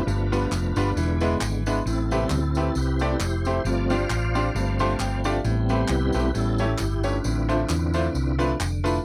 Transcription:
Already playing: tonewheel organ D4 F4 B4
0.06 fingered electric bass G1, grand piano G2, tonewheel organ F3 A3 B3, tambourine
0.32 grand piano G3 B3 D4 F4 B4, tambourine
0.51 fingered electric bass F1, clap, tambourine
0.76 fingered electric bass G1, grand piano G3 B3 D4 F4 B4, tambourine
0.96 fingered electric bass E1, tonewheel organ D3 G#3 B3, grand piano E3, tambourine
1.20 grand piano G#3 B3 D4 E4 B4, tambourine
1.41 fingered electric bass G#1, clap, tambourine
1.66 grand piano G#3 B3 D4 E4 B4, tambourine
1.86 fingered electric bass A1, grand piano A2, tonewheel organ C4 E4 A4, tambourine
2.11 tonewheel organ C3 G3 B3, grand piano A3 C4 E4 G4 B4, tambourine
2.30 fingered electric bass D2, tonewheel organ C4 E4 A4, clap, tambourine
2.55 grand piano A3 C4 E4 G4 B4, tambourine
2.75 fingered electric bass C2, tonewheel organ E4 G4 B4, tambourine
2.99 grand piano A3 C4 E4 G4 D5, tambourine
3.20 fingered electric bass F1, tonewheel organ E4 G4 C5, clap, tambourine
3.45 grand piano A3 C4 E4 G4 C5, tambourine
3.65 fingered electric bass G1, grand piano G2, tonewheel organ F3 A3 C4 F4 D5, tambourine
3.90 grand piano C4 D4 F4 G4 D5, tonewheel organ C5 D5 F5, tambourine
4.10 fingered electric bass A1, clap, tambourine
4.35 grand piano C4 D4 F4 G4 D5, tambourine
4.55 fingered electric bass G1, grand piano G2, tonewheel organ F3 A3 C4, tambourine
4.79 grand piano A3 D4 F4 G4 C5 A5, tambourine
5.00 fingered electric bass G1, grand piano G5, clap, tambourine
5.24 grand piano A3 D4 F4 G4 D5 F5, tambourine
5.44 fingered electric bass A1, grand piano A2, tonewheel organ G3 B3 C4, tambourine
5.69 grand piano A3 C4 E4 G4 B4, tonewheel organ C5, tambourine
5.88 fingered electric bass C2, tonewheel organ E4 G4 B4, clap, tambourine
6.13 fingered electric bass B1, grand piano A3 C4 E4 G4 B4, tambourine
6.34 fingered electric bass A1, grand piano A2, tonewheel organ G3 B3 C#4 E4 A4, tambourine
6.58 grand piano A3 C#4 E4 G4 C#5, tambourine
6.78 fingered electric bass G1, tonewheel organ G4, clap, tambourine
7.03 grand piano A3 C#4 E4 G4 C#5, tonewheel organ D4 F4 B4, tambourine
7.24 fingered electric bass A1, grand piano A2, tonewheel organ D3 C4 E4, tambourine
7.49 grand piano A3 D4 E4 F4 C5, tambourine
7.69 fingered electric bass E2, clap, tambourine
7.94 grand piano A3 D4 E4 F4 C5, tambourine
8.14 fingered electric bass C2, tambourine
8.39 tonewheel organ F3 C4 E4, grand piano A3 D4 E4 F4 B4, tambourine
8.60 fingered electric bass F1, clap, tambourine
8.84 grand piano A3 D4 E4 F4 B4, tambourine

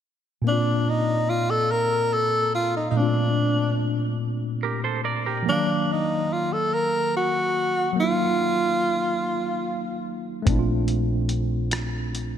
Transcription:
0.42 tine electric piano A#2 A#3
0.47 tine electric piano C4 D5, tenor saxophone D4
0.52 tine electric piano F4
0.90 tenor saxophone D#4
1.30 tenor saxophone F4
1.50 tenor saxophone A4
1.71 tenor saxophone A#4
2.14 tenor saxophone A4
2.55 tenor saxophone F4
2.77 tenor saxophone D#4
2.91 tine electric piano A#2 A3, tenor saxophone D#4
2.97 tine electric piano C4 D4, tenor saxophone D4
3.02 tine electric piano F4
4.63 clean electric guitar G4 A#4
4.84 clean electric guitar A4 C5
5.04 clean electric guitar A#4 D5
5.26 clean electric guitar G4 A#4
5.43 tine electric piano F3 A#3
5.49 tine electric piano D#3 F#3 F5, tenor saxophone D4
5.92 tenor saxophone D#4
6.33 tenor saxophone F4
6.53 tenor saxophone A4
6.74 tenor saxophone A#4
7.16 tenor saxophone F#4
7.93 tine electric piano F#3 A#3
7.99 tine electric piano D#4 F4, tenor saxophone F4
10.42 tine electric piano A3 C4
10.47 fingered electric bass A#1, tine electric piano D4, kick, closed hi-hat
10.52 tine electric piano E4
10.59 tine electric piano F4
10.88 closed hi-hat
11.29 closed hi-hat
11.71 cross-stick, closed hi-hat
12.15 closed hi-hat

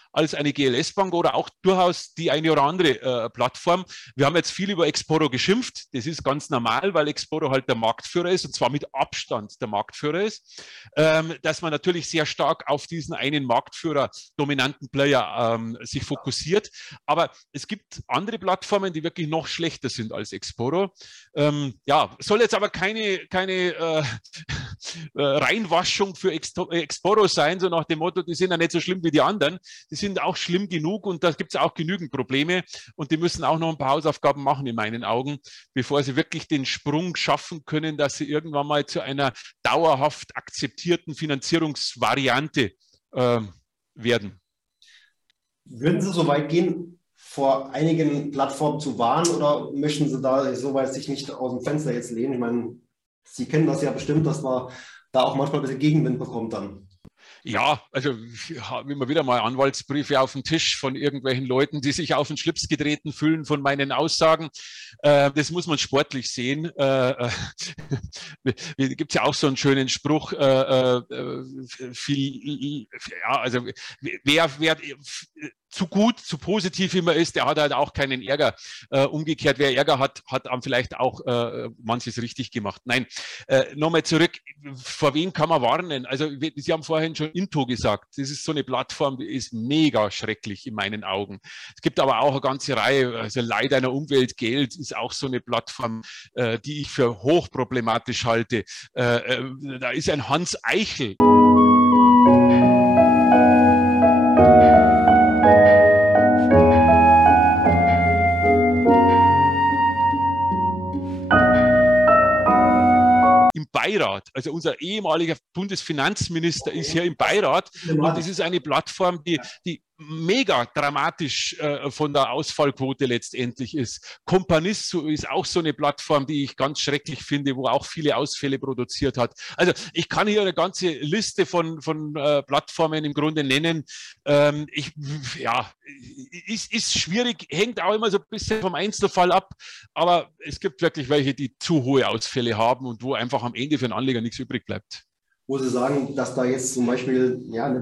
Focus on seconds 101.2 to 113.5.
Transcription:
Already playing: grand piano B2 D#3 A#4 B4
101.20 grand piano G#3 B3 D#4 G#4, flute B5
101.55 grand piano G#3, flute C#6
101.92 grand piano G#3 B3, flute B5
102.25 grand piano B2 F#4 C#5, flute G#5
102.62 grand piano F#3 D#5
102.97 grand piano B3 D#4 E5
103.32 grand piano B3 D#4 B4 D#5 F#5
103.68 grand piano B3
104.02 grand piano B3 D#4 E5
104.37 grand piano D#2 F#4 A#4 D#5, flute F#5
104.73 grand piano F#3 E5
105.08 grand piano A#3 D#4 F#5
105.43 grand piano G#2 B4 D#5 G#5, flute D#5
105.81 grand piano G#3
106.15 grand piano B3 D#4 F#5
106.51 grand piano E2 E4 G#4 C#5, flute G#5
106.88 grand piano G#3 E5
107.26 grand piano C#4 F#5
107.64 grand piano F2 D5 F5 G#5, flute F5
108.05 grand piano G#3
108.43 grand piano B3 D4 G#4
108.85 grand piano F#2 C#4 F#4 A#4, flute A#5
109.29 grand piano C#3
109.70 grand piano C#4
110.11 grand piano C#4
110.51 grand piano F#3
110.93 grand piano C#4
111.31 grand piano B1 F#5 D#6 F#6, flute D#5
112.08 grand piano E5 E6
112.46 grand piano F#3 B3 D#4 D#5 B5 D#6, flute F#5
113.23 grand piano C#5 C#6

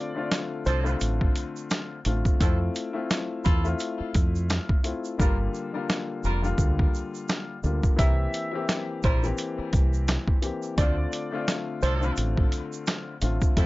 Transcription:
Already playing: grand piano D3 A3 C4 F4, upright piano D5
0.15 grand piano D3 A3 C4 F4
0.32 snare, closed hi-hat, shaker
0.66 fingered electric bass C2, horn section F3 D4 A4, upright piano C5, closed hi-hat, shaker
0.83 grand piano D3 A3 C4 F4, shaker
1.00 fingered electric bass A1, closed hi-hat, shaker
1.21 kick
1.36 closed hi-hat, shaker
1.56 shaker
1.70 snare, closed hi-hat, shaker
2.05 fingered electric bass A1, grand piano D3 A3 C4 F4, closed hi-hat, shaker
2.25 kick, shaker
2.40 fingered electric bass F2, horn section F3 E4 A4, grand piano A3 C4 E4 F4, kick, closed hi-hat, shaker
2.75 closed hi-hat, shaker
2.93 grand piano A3 C4 E4 F4
3.11 snare, closed hi-hat, shaker
3.44 fingered electric bass E2, horn section E4 F4 A4, kick, closed hi-hat, shaker
3.64 grand piano A3 C4 E4 F4, shaker
3.79 closed hi-hat, shaker
4.00 muted fingered electric bass stroke
4.14 fingered electric bass F2, kick, closed hi-hat, shaker
4.36 shaker
4.50 snare, closed hi-hat, shaker
4.69 kick
4.83 grand piano A3 C4 E4 F4, closed hi-hat, shaker
5.05 shaker
5.18 fingered electric bass G1, grand piano D3 G3 A#3 F4, horn section G3 F4 A#4, kick, shaker
5.55 shaker
5.73 grand piano D3 G3 A#3 F4
5.90 snare, shaker
6.24 fingered electric bass F1, horn section G3 F4 A#4, shaker
6.42 grand piano D3 G3 A#3 F4, shaker
6.58 fingered electric bass D2, kick, shaker
6.79 kick
6.95 shaker
7.15 shaker
7.29 snare, shaker
7.63 fingered electric bass D2, grand piano D3 G3 A#3 F4, shaker
7.83 kick, shaker
7.96 fingered electric bass C2, grand piano E3 A#3 C4 G4, horn section G3 E4 A#4, upright piano E5, kick, closed hi-hat, shaker
8.34 closed hi-hat, shaker
8.53 grand piano E3 A#3 C4 G4
8.69 snare, closed hi-hat, shaker
9.03 fingered electric bass A#1, horn section G3 E4 A#4, upright piano C5, kick, closed hi-hat, shaker
9.23 grand piano E3 A#3 C4 G4, shaker
9.38 closed hi-hat, shaker
9.59 muted fingered electric bass stroke
9.73 fingered electric bass C2, kick, closed hi-hat, shaker
9.94 shaker
10.08 snare, closed hi-hat, shaker
10.28 kick
10.42 grand piano E3 A#3 C4 G4, closed hi-hat, shaker
10.63 shaker
10.78 fingered electric bass D2, grand piano D3 A3 C4 F4, horn section F3 D4 A4, upright piano D5, kick, closed hi-hat, shaker
11.12 closed hi-hat, shaker
11.32 grand piano D3 A3 C4 F4
11.48 snare, closed hi-hat, shaker
11.82 fingered electric bass C2, horn section F3 D4 A4, upright piano C5, closed hi-hat, shaker
12.00 grand piano D3 A3 C4 F4, shaker
12.17 fingered electric bass A1, closed hi-hat, shaker
12.37 kick
12.52 closed hi-hat, shaker
12.73 shaker
12.87 snare, closed hi-hat, shaker
13.21 fingered electric bass A1, grand piano D3 A3 C4 F4, closed hi-hat, shaker
13.42 kick, shaker
13.57 fingered electric bass F2, horn section F3 E4 A4, grand piano A3 C4 E4 F4, kick, closed hi-hat, shaker

